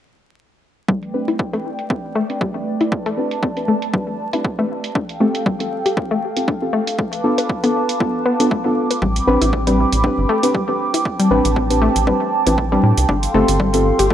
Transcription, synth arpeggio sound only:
0.88 G3
1.28 E4
1.53 A3
1.90 C4
2.15 A3
2.41 G3
2.81 E4
3.06 A3
3.43 C4
3.68 A3
3.93 G3
4.33 E4
4.59 A3
4.95 D4
5.20 A3
5.46 G3
5.86 G4
6.11 A3
6.48 D4
6.73 A3
6.99 A3
7.38 B4
7.64 B3
8.00 F4
8.26 B3
8.51 A3
8.91 B4
9.02 G3
9.41 E4
9.67 G3
10.04 C4
10.29 A3
10.54 G3
10.94 E4
11.19 G3
11.56 C4
11.82 A3
12.07 G3
12.47 E4
12.72 G3
13.09 D4
13.34 A3
13.60 G3
13.99 G4

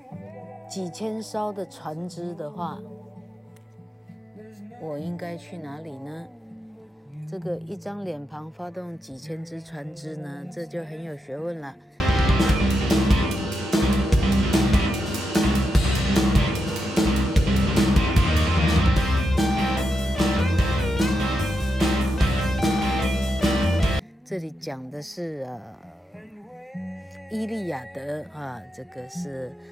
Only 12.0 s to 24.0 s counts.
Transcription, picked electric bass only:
12.09 C2
12.29 C2
12.60 C2
12.80 C2
12.91 C2
13.11 C2
13.82 C2
14.22 C2
14.42 C2
14.52 C2
14.74 C2
15.45 C2
15.84 C2
16.04 C2
16.15 C2
16.35 C2
17.05 C2
17.46 C2
17.67 C2
17.77 C2
17.96 C2
18.17 A#1
18.27 D#2
18.47 F2
18.57 D#2
18.77 C2
18.97 C2
19.16 C2
19.37 C2
19.58 C2
19.77 C2
20.18 C2
20.37 F2
20.59 C2
20.78 C2
21.00 C2
21.19 C2
21.39 G1
21.60 C2
21.80 C2
22.21 C2
22.41 C2
22.62 C2
22.82 C2
23.02 C2
23.43 C2
23.63 F2
23.83 C2

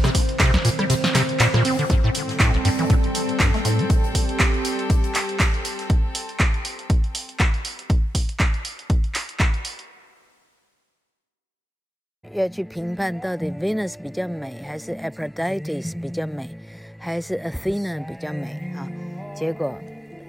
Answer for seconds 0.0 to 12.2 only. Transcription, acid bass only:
0.04 C3
0.40 C3
0.54 C2
0.65 A#2
0.79 G3
0.90 C3
1.15 C3
1.40 A#2
1.54 A#2
1.65 C4
1.79 D3
1.90 A2
2.04 A2
2.40 A2
2.54 A1
2.65 G2
2.79 E3
2.90 A2
3.40 G2
3.54 A3
3.65 A2
3.79 A3

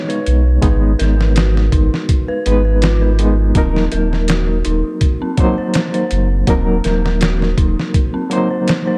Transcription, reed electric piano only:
Already playing: G#3 B3 D#4 C#5
0.62 G#3 B3 D#4
2.46 G#3 B3 D#4 B4
3.19 G#3 B3 D#4
3.55 F#3 A#3 D#4 A#4
5.37 F#3 A#3 D#4 C5
6.47 F#3 A#3 D#4 A#4
8.30 F#3 A#3 D#4 C5

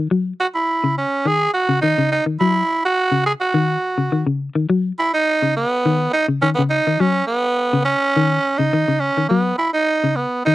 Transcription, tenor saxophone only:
0.40 F#4
0.55 E4
0.98 C#4
1.27 G#4
1.54 F#4
1.81 D#4
2.12 D#4
2.40 E4
2.85 F#4
3.26 G#4
3.41 F#4
4.99 E4
5.14 D#4
5.57 B3
6.13 D#4
6.42 C#4
6.55 B3
6.70 D#4
7.00 C#4
7.27 B3
7.85 C#4
8.58 D#4
9.00 C#4
9.29 B3
9.58 E4
9.73 D#4
10.16 B3
10.45 D#4

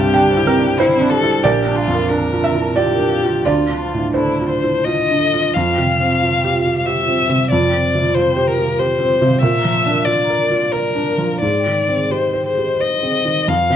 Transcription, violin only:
Already playing: G4
0.78 E4
1.10 A4
1.43 G4
1.76 F4
2.09 A#4
2.76 G4
3.44 F4
4.15 E4
4.49 C5
4.84 D#5
5.54 F5
6.86 E5
7.51 D5
8.14 C5
8.47 A#4
8.79 C5
9.41 E5
10.05 D5
10.72 A#4
11.41 D5
12.11 C5
12.46 C5
12.81 D#5
13.48 F5

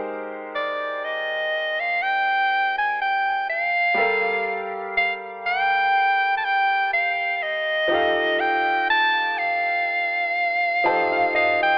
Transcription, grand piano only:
Already playing: G#3 D#4 G4 A#4 C5
3.94 G3 G4 A4
3.99 A#4 F5
7.88 F3 D#4 G4
7.93 A4 F5
10.84 F3 D#4 G4 A4 C5 A5
11.12 F5
11.35 D#5

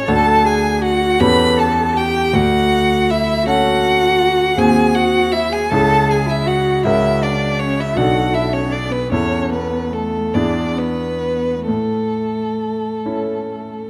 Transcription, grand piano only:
0.08 D2 D4 F#4 A4
1.20 E2 C#4 G4 A4
2.33 D2
3.47 C#4 F#4 A4
4.57 D#2 C4 F#4 G#4
5.72 C#2 C#4 E4 G#4
6.85 C#2 C#4 F#4 A#4
7.96 B1 D4 F#4 A4
9.12 E2 C#4 E4 A4
10.35 E2 D4 E4 G#4
11.68 A2
13.06 C#4 E4 A4

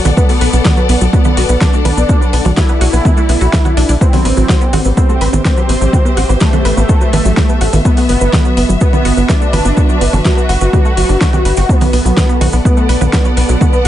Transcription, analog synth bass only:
0.05 B1
0.41 B1
0.53 B1
0.89 B1
1.01 B1
1.37 B1
1.49 B1
1.85 B1
1.97 B1
2.33 B1
2.45 B1
2.81 B1
2.93 B1
3.29 B1
3.41 B1
3.77 B1
3.89 B1
4.25 A1
4.37 A1
4.73 A1
4.85 A1
5.21 A1
5.33 A1
5.69 A1
5.81 A1
6.17 A1
6.29 A1
6.65 A1
6.77 A1
7.13 A1
7.25 A1
7.61 A1
7.73 A1
8.09 G1
8.21 G1
8.57 G1
8.69 G1
9.05 G1
9.17 G1
9.53 G1
9.65 G1
10.01 G1
10.13 G1
10.49 G1
10.61 G1
10.97 G1
11.09 G1
11.45 G1
11.57 G1
11.93 B1
12.05 B1
12.41 B1
12.53 B1
12.89 B1
13.01 B1
13.37 B1
13.49 B1

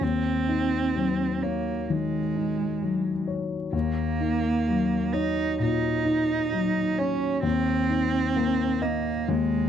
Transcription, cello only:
0.03 C4
1.43 A#3
1.91 G#3
3.75 A#3
5.13 D#4
5.62 D#4
6.98 C#4
7.43 C4
8.82 A#3
9.28 G#3

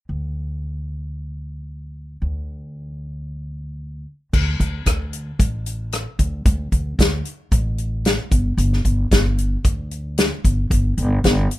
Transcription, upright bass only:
0.09 D2
2.22 D2
4.33 D2
4.60 D2
4.86 D2
5.39 A1
6.19 D2
6.46 D2
6.72 D2
6.99 D2
7.52 A1
8.31 G1
8.57 G1
8.85 G1
9.11 G1
9.64 D2
10.45 G1
10.70 G1
10.97 G1
11.24 G1

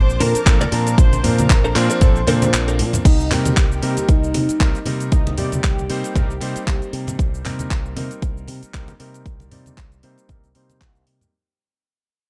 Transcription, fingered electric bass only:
Already playing: A#1
0.21 A#2
0.35 muted fingered electric bass stroke
0.46 A#1
0.72 A#2
0.98 A#1
1.24 A#2
1.50 A#1
1.76 A#2
2.01 A#1
2.27 A#2
2.53 A#1
2.79 A#2
3.05 C2
3.31 C3
3.57 C2
3.83 C3
4.09 C2
4.34 C3
4.49 muted fingered electric bass stroke
4.60 C2
4.86 C3
5.12 C2
5.38 C3
5.64 C2
5.90 C3
6.16 C2
6.41 C3
6.56 muted fingered electric bass stroke
6.67 C2
6.93 C3
7.19 C2
7.45 C3
7.71 C2
7.96 C3
8.22 C2
8.48 C3
8.63 muted fingered electric bass stroke
8.74 C2
9.00 C3
9.26 C2
9.52 C3
9.77 C2
10.04 C3
10.29 C2
10.55 C3
10.81 C2
11.07 C3

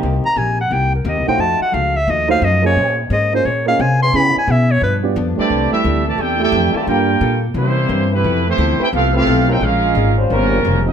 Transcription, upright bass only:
0.03 C2
0.25 muted upright bass stroke
0.36 A#1
0.71 C2
1.05 D#2
1.17 C2
1.28 A#1
1.38 F2
1.60 muted upright bass stroke
1.74 C#2
2.08 D#2
2.42 F#2
2.76 A#2
3.10 G#2
3.45 A#2
3.79 C3
4.14 C#3
4.36 muted upright bass stroke
4.48 B2
4.82 G2
5.16 F2
5.38 muted upright bass stroke
5.50 C2
5.72 muted upright bass stroke
5.85 D2
6.18 E2
6.52 F2
6.74 muted upright bass stroke
6.87 G2
7.21 A#2
7.54 C3
7.89 G2
8.24 F2
8.58 D2
8.80 muted upright bass stroke
8.93 C2
9.27 B1
9.61 A#1
9.95 G#1
10.30 G1
10.64 F1

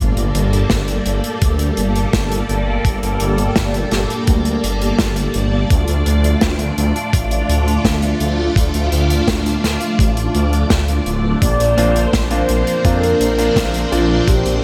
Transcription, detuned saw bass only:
0.00 G1
0.17 G1
0.34 G1
0.70 G1
1.06 G1
1.42 D2
1.78 G1
2.13 G1
2.49 G1
2.85 G1
3.03 G1
3.20 G1
3.56 G1
3.92 G1
4.28 D2
4.63 G1
4.99 G1
5.35 G1
5.71 D2
5.88 D2
6.06 D2
6.42 D2
6.78 D2
7.13 A1
7.49 D2
7.85 D2
8.20 D2
8.56 D2
8.74 D2
8.92 D2
9.28 D2
9.64 D2
9.99 A1
10.35 D2
10.70 D2
11.06 D1
11.42 A#1
11.60 A#1
11.77 A#1
12.13 A#1
12.49 A#1
12.85 F2
13.20 A#1
13.56 A#1
13.92 A#1
14.28 A#1
14.45 A#1

